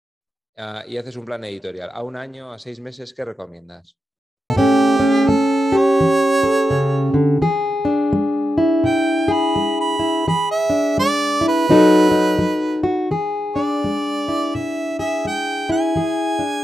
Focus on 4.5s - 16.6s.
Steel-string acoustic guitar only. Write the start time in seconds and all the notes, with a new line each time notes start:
4.56 A2 A3 C#4
5.00 C#4
5.29 A3
5.72 G4
6.00 E3
6.43 A4
6.70 C#3
7.14 D3
7.42 E3 G#4
7.85 D4
8.13 G#3
8.58 E4
8.84 B2
9.28 G#4
9.56 G#3
9.99 E4
10.28 E3 G#4
10.70 D4
10.98 G#3
11.41 E4
11.69 B2 F#3 D#4 F#4 A4
12.11 D#4
12.39 F#3
12.83 F#4
13.11 E3 G#4
13.56 D4
13.84 G#3
14.28 E4
14.55 B2
14.99 G#4
15.25 G#3
15.69 E4
15.96 E3 G#4
16.39 D4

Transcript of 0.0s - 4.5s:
Ah, y haces un plan editorial. ¿A un año, a seis meses, qué recomiendas?